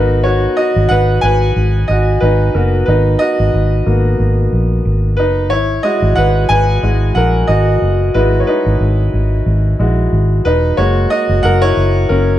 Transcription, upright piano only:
Already playing: B3 D#4 F#4 A#4 B4
0.23 F#4 C#5
0.57 F#4 D#5
0.89 B4 F#5
1.21 B4 G#5
1.88 F#4 D#5
2.20 D#4 B4
2.54 B3 F#4 A#4
2.86 D#4 B4
3.19 F#4 D#5
3.86 A#3 B3 F#4
5.17 D#4 B4
5.50 E4 C#5
5.83 G#3 E4 F#4 D#5
6.16 B4 F#5
6.49 B4 G#5
6.83 G#3 E4 F#4
7.15 A#4 F#5
7.47 F#4 D#5
8.14 G#3 E4 F#4 B4
8.40 C#5
8.47 D#4 B4
9.79 G#3 E4 F#4
10.45 D#4 B4
10.77 G#3 A#3 F#4 C#5
11.10 F#4 D#5
11.43 A#4 F#5
11.62 E4 C#5
12.09 C#4 A#4

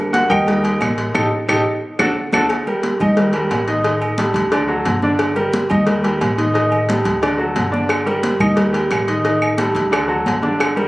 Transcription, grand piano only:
Already playing: G3 A#3 D4
0.13 F#4 F#5
0.30 G4 A#4 D#5 G5
0.47 G3 A#3 D#4
1.14 D#4 G4 A4
1.49 D#4 G4 A4
2.00 D4 F#4 A4
2.34 D4 F#4 A4
2.67 G3 G4 A#4
3.00 D#3 D#4 D#5
3.17 G3 G4 A#4
3.34 G3 G4 A#4
3.68 D#3 D#4 D#5
3.84 D#3 D#4 D#5
4.18 G3 G4 A4
4.52 D3 D4 D5
4.68 F#3 F#4 A4
5.03 D3 D4 D5
5.35 G3 G4 A#4
5.70 D#3 D#4 D#5
5.87 G3 G4 A#4
6.04 G3 G4 A#4
6.37 D#3 D#4 D#5
6.54 D#3 D#4 D#5
6.88 G3 G4 A4
7.22 D3 D4 D5
7.38 F#3 F#4 A4
7.72 D3 D4 D5
8.06 G3 G4 A#4
8.40 D#3 D#4 D#5
8.56 G3 G4 A#4
8.73 G3 G4 A#4
9.07 D#3 D#4 D#5
9.25 D#3 D#4 D#5
9.58 G3 G4 A4
9.91 D3 D4 D5
10.08 F#3 F#4 A4
10.42 D3 D4 D5
10.76 G3 G4 A#4

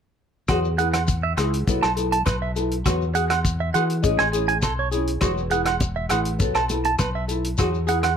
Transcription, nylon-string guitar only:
0.49 F#3 B3 E4 G#4
0.78 B3 E4 G#4
1.38 B3 E4 G#4
1.67 F#3 B3 E4 A4
1.97 B3 E4 A4
2.56 B3 E4 A4
2.86 F#3 B3 F#4, muted nylon-string guitar stroke
3.14 F#4 G#4, muted nylon-string guitar stroke
3.74 B3 F#4 G#4
4.02 G#3 C#4 E4 G#4
4.33 C#4 E4 G#4
4.91 C#4 E4 G#4
5.21 F#3 B3 E4 G#4
5.50 B3 E4 G#4
6.09 B3 E4 G#4
6.39 F#3 B3 A4, muted nylon-string guitar stroke
6.70 B3 E4 A4
7.28 E4 A4
7.58 F#3 E4 G#4, muted nylon-string guitar stroke
7.87 B3 E4 G#4

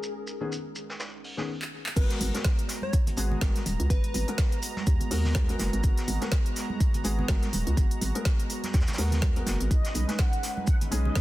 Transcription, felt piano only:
0.41 D#3 B3 C#4 G#4
1.37 D#3 B3 C#4 G#4
1.96 G#3 B3 F#4 A#4
2.34 G#3 B3 F#4 A#4
3.17 G#3 B3 F#4 G#4
3.41 G#3 B3 A#4
4.28 G#3 B3 F#4 A#4
5.11 G#3 B3 F#4 A#4
5.48 G#3 B3 F#4 A#4
6.21 G#3 B3 F#4 A#4
7.04 G#3 B3 F#4 G#4
7.28 G#3 B3 F#4 A#4
8.15 G#3 B3 F#4 A#4
8.98 G#3 B3 F#4 A#4
9.36 G#3 B3 F#4 A#4
10.08 G#3 C#4 D#4 B4
10.91 G#3 C#4 D#4 G#4
11.15 G#3 C#4 D#4 B4

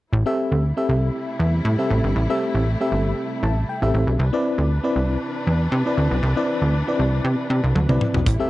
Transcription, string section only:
0.12 C3 G3 A3 E4
4.19 C3 E3 D4 B4
8.26 G3 A3 E4

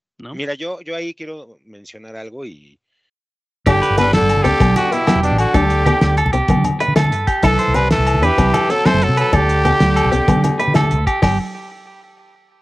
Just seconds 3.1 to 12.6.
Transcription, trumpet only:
3.68 G4
3.99 B4
4.13 A4
4.43 G4
4.77 F#4
4.93 E4
5.23 D4
5.39 F#4
5.55 G4
7.43 A4
7.74 B4
7.91 A4
8.24 G4
8.71 A4
8.86 C5
9.03 A4
9.20 A4
9.35 G4

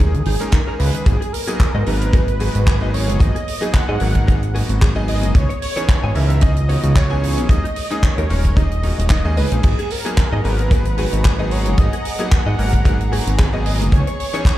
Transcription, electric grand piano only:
0.00 G#3 A#3 C#4 D#4 G#4
0.40 G#3 A#3 C#4 D#4 A#4
0.67 G#3 A#3 C#4 D#4 G#4
1.06 F#3 A#3 B3 D#4 G#4
1.47 F#3 A#3 B3 D#4 G#4
1.86 F#3 A#3 B3 D#4 A#4
2.13 F#3 A#3 B3 D#4 G#4
2.39 F#3 G#3 B3 D#4 F#4
2.80 F#3 A#3 B3 D#4 G#4
3.19 F#3 A#3 B3 D#4 G#4
3.61 F#3 A#3 B3 D#4 G#4
4.00 F#3 A#3 B3 D#4 A#4
4.27 F#3 A#3 B3 D#4 G#4
4.54 F#3 A#3 B3 D#4 F#4
4.95 F#3 A#3 B3 D#4 G#4
5.34 E3 B3 C#4 D#4 G#4
5.76 E3 B3 C#4 D#4 G#4
6.15 E3 B3 C#4 D#4 A#4
6.41 E3 B3 C#4 D#4 G#4
6.68 E3 B3 C#4 D#4 F#4
7.10 E3 B3 C#4 D#4 G#4
7.49 G#3 A#3 C#4 D#4 G#4
7.90 G#3 A#3 C#4 D#4 G#4
8.29 G#3 A#3 C#4 D#4 A#4
8.56 G#3 A#3 C#4 D#4 G#4
8.83 G#3 A#3 C#4 D#4 F#4
9.25 G#3 A#3 C#4 D#4 G#4
9.63 F#3 A#3 B3 G#4
10.05 F#3 A#3 B3 D#4 G#4
10.44 F#3 A#3 B3 D#4 A#4
10.71 F#3 A#3 B3 D#4 G#4
10.98 F#3 G#3 B3 D#4 F#4
11.39 F#3 A#3 B3 D#4 G#4
11.78 F#3 A#3 B3 D#4 G#4
12.19 F#3 A#3 B3 D#4 G#4
12.58 F#3 A#3 B3 D#4 A#4
12.85 F#3 A#3 B3 D#4 G#4
13.12 F#3 A#3 B3 D#4 F#4
13.52 F#3 A#3 B3 D#4 G#4
13.92 E3 B3 C#4 D#4 G#4
14.33 E3 B3 C#4 D#4 G#4

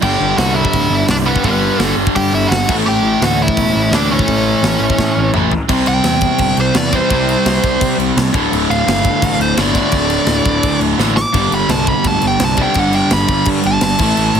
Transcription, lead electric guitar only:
0.03 G4 G5
0.38 F#4 F#5
0.55 E4 E5
1.11 D4 D5
1.26 B3 B4
1.45 B3 B4
2.16 G4 G5
2.34 E4 E5
2.48 F#4 F#5
2.86 G4 G5
3.22 F#4 F#5
3.42 E4 E5
3.94 D4 D5
4.11 C#4 C#5
5.88 G5
6.61 C5
6.77 D5
6.95 C5
8.70 F5
9.42 C5
9.60 D5
9.77 D5
11.17 D6
11.55 B5
11.70 A5
11.88 B5
12.07 A5
12.27 G5
12.44 A5
12.62 G5
12.79 F#5
12.95 G5
13.13 B5
13.67 A5
13.84 A5

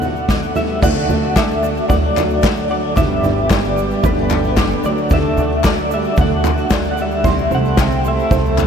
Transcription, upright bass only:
0.83 D2
1.09 D2
1.90 D2
2.97 G1
3.24 G1
4.04 G1
4.84 D2
5.37 D2
6.18 D2
7.24 C2
7.51 C2
8.31 C2

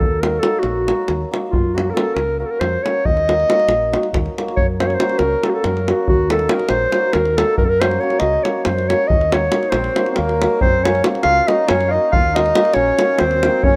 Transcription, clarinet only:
Already playing: A4
0.21 A#4
0.39 A4
0.59 F#4
1.51 F4
1.74 F#4
1.90 A4 A#4
2.14 A#4
2.39 A#4
2.46 A4
2.51 A#4
2.60 C5
2.83 C#5
3.05 D#5
4.57 C#5
4.80 C5
4.87 C#5
4.94 C5
5.19 A#4
5.45 A4
5.50 F#4
5.54 A4
5.65 A#4
5.91 F#4
6.09 F#4
6.31 A4
6.53 A#4
6.70 C5
7.13 A#4
7.37 A4
7.58 A#4
7.65 A4 A#4
7.81 C5
8.00 C#5
8.19 D#5
8.43 C#5
8.64 C5
8.88 C#5
9.07 D#5
9.33 C#5
9.70 C5
10.10 C5
10.16 A#4
10.61 C5
10.84 C#5
11.23 F5
11.48 D#5
11.68 C#5
11.89 D#5 F5
12.12 F5
12.35 D#5
12.74 C#5
13.20 C5
13.64 C#5

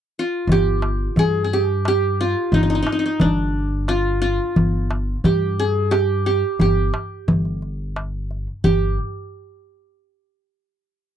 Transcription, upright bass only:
0.47 G1
1.16 G2
2.52 G1
3.21 G1
4.56 G1
5.24 G2
6.60 G1
7.28 G1
8.64 G1

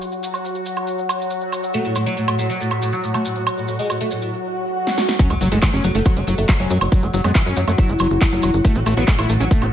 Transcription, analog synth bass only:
5.30 F#1
5.41 F#1
5.52 F#1
5.73 F#1
5.84 F#1
5.95 F#1
6.16 F#1
6.27 F#1
6.38 F#1
6.60 F#1
6.70 F#2
6.81 F#1
7.03 F#1
7.14 F#1
7.24 F#2
7.46 F#2
7.57 F#2
7.68 F#2
7.89 F#1
8.00 F#1
8.11 F#1
8.32 F#1
8.43 E1
8.54 F#1
8.75 A1
8.86 A1
8.97 A1
9.19 A1
9.29 A1
9.40 A1
9.62 A1

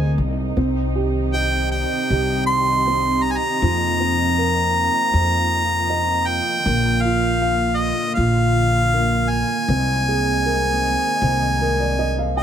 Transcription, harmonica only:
Already playing: G#5
1.33 G5
1.72 G5
2.47 C6
3.23 A#5
3.31 G#5
3.37 A#5
6.27 G5
7.02 F5
7.77 D#5
8.15 F5
9.30 G#5
12.37 D#5

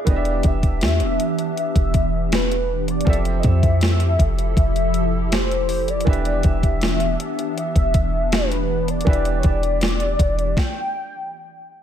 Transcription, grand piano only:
0.05 E3 B3 D4 G4
0.10 D#5
0.16 E5
3.05 F3 C4 G4 A4
3.10 E5
6.05 E3 D4 G4 B4
6.10 E5
9.05 E3 D4 G4 B4
9.10 E5

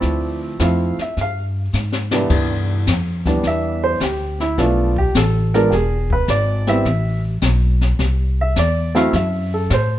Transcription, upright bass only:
0.03 D2
0.60 F2
0.98 muted upright bass stroke
1.17 G2
1.73 G#2
2.30 G2
2.87 F2
3.43 E2
4.00 D2
4.58 B1
5.15 A1
5.72 E1
6.28 G#1
6.85 A1
7.42 B1
7.99 C2
8.56 E2
9.13 F#2
9.70 A2

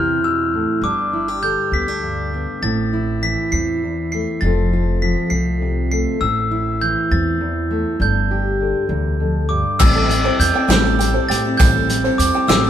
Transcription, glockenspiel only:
Already playing: F6
0.24 E6
0.84 D6
1.43 G6
1.74 B6
2.63 A6
3.23 B6
3.52 C7
4.12 C7
4.41 A6
5.02 B6
5.30 C7
5.92 C7
6.21 E6
6.81 G6
7.12 A6
8.02 G6
9.49 D6
9.79 E6
10.40 G6
10.70 G6
11.29 A6
11.57 G6
12.18 D6
12.48 E6

